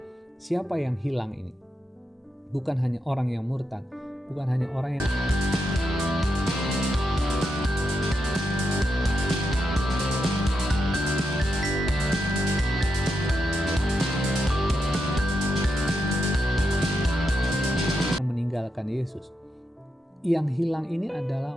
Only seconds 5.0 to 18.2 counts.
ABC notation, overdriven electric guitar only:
X:1
M:4/4
L:1/8
Q:1/4=128
K:G
V:1 name="Overdriven electric guitar" clef=bass
[B,,B,] [G,,G,]2 [E,E]2 [G,,G,] [C,C]2 | [G,,G,] [D,D]2 [G,,G,]2 [D,D] [G,,G,]2 | [B,,B,] [G,,G,]2 [E,E] [B,,B,] [C,C] [G,,G,] [B,,B,] | [G,,G,] [D,D]2 [G,,G,]2 [D,D] [G,,G,]2 |
[B,,B,] [G,,G,]2 [E,E]2 [G,,G,] [C,C]2 | [G,,G,] [D,D]2 [G,,G,]2 [D,D] [G,,G,]2 | [B,,B,] [G,,G,]2 [E,E] [B,,B,] [C,C] [G,,G,] [B,,B,] |]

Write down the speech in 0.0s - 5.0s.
Siapa yang hilang ini? Bukan hanya orang yang murtad, bukan hanya orang